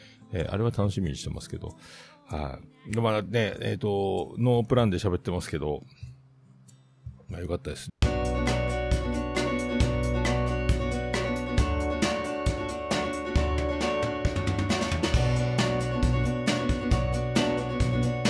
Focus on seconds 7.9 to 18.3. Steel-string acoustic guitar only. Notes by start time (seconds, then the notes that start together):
8.02 B2 F#3 B3 D4 F#4 C#5
8.34 B3 D4 F#4 C#5
8.46 B2 F#3 B3 D4 F#4 C#5
8.68 B3 D4 F#4 C#5
9.01 D4 F#4 C#5
9.05 B3
9.12 B3 D4 F#4 C#5
9.35 B2 F#3 B3 D4 F#4 C#5
9.46 B3 D4 F#4 C#5
9.69 B3 D4 F#4 C#5
9.80 B2 F#3 B3 D4 F#4 C#5
10.14 B3 D4 F#4 C#5
10.25 B2 F#3 B3 D4 F#4 C#5
10.46 B3 D4 F#4 C#5
10.79 B3 D4 F#4 C#5
10.91 B3 D4 F#4 C#5
11.13 B2 F#3 B3 D4 F#4 C#5
11.24 B3 D4 F#4 C#5
11.46 B3 D4 F#4 C#5
11.57 D3 F#3 A3 D4 F#4 C#5
11.90 A3 D4 F#4 C#5
12.02 D3 F#3 A3 D4 F#4 C#5
12.24 A3 D4 F#4 C#5
12.57 A3 D4 F#4 C#5
12.69 A3 D4 F#4 C#5
12.92 D3 F#3 A3 D4 F#4 C#5
13.02 A3 D4 F#4 C#5
13.25 A3 D4 F#4 C#5
13.36 D3 F#3 A3 D4 F#4 C#5
13.69 A3 D4 F#4 C#5
13.80 D3 F#3 A3 D4 F#4 C#5
14.02 A3 D4 F#4 C#5
14.35 A3 D4 F#4 C#5
14.46 A3 D4 F#4 C#5
14.57 A3 D4 F#4 C#5
14.69 D3 F#3 A3 D4 F#4 C#5
14.79 A3 D4 F#4 C#5
15.02 A3 D4 F#4 C#5
15.14 B2 F#3 B3 D4 F#4 C#5
15.36 B3 D4 F#4 C#5
15.59 B2 F#3 B3 D4 F#4 C#5
15.80 B3 D4 F#4 C#5
15.91 B3 D4 F#4 C#5
16.13 B3 D4 F#4 C#5
16.23 B3 D4 F#4 C#5
16.46 B2 F#3 B3 D4 F#4 C#5
16.57 B3 D4 F#4 C#5
16.80 B3 D4 F#4 C#5
16.91 B2 F#3 B3 D4 F#4 C#5
17.12 B3 D4 F#4 C#5
17.35 B2 F#3 B3 D4 F#4 C#5
17.57 B3 D4 F#4 C#5
17.69 B3 D4 F#4 C#5
17.91 B3 D4 F#4 C#5
18.02 B3 D4 F#4 C#5
18.25 B2 F#3 B3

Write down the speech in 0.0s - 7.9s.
えーあれは楽しみにしてますけど、はい。でまあね、えっ、と、ノープランで喋ってますけど、まあよかったです。